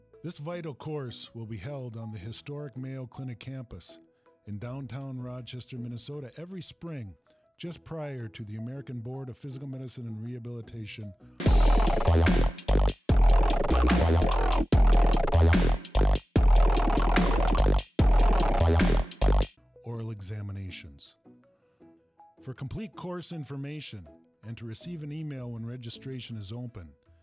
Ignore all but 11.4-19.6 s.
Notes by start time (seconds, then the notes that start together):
11.46 E1, kick, closed hi-hat, crash
11.66 closed hi-hat
11.87 closed hi-hat
12.07 E2, open hi-hat
12.28 E1, snare, closed hi-hat
12.58 closed hi-hat
12.68 G1, closed hi-hat
12.89 open hi-hat
13.09 E1, kick, closed hi-hat
13.30 closed hi-hat
13.50 closed hi-hat
13.70 B1, open hi-hat
13.91 snare, closed hi-hat
14.01 E2
14.22 E1, closed hi-hat
14.32 closed hi-hat
14.52 open hi-hat
14.72 E1, kick, closed hi-hat
14.93 closed hi-hat
15.13 closed hi-hat
15.34 E2, open hi-hat
15.54 E1, snare, closed hi-hat
15.85 closed hi-hat
15.95 G1, closed hi-hat
16.15 open hi-hat
16.36 E1, kick, closed hi-hat
16.56 closed hi-hat
16.77 D#1, closed hi-hat
16.97 E1, open hi-hat
17.17 snare, closed hi-hat
17.38 E1
17.48 closed hi-hat
17.58 G1, closed hi-hat
17.79 open hi-hat
17.99 E1, kick, closed hi-hat
18.19 closed hi-hat
18.40 closed hi-hat
18.60 E2, open hi-hat
18.81 E1, snare, closed hi-hat
19.11 closed hi-hat
19.21 G1, closed hi-hat
19.42 open hi-hat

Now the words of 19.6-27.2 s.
oral examinations. For complete course information, and to receive an email when registration is open,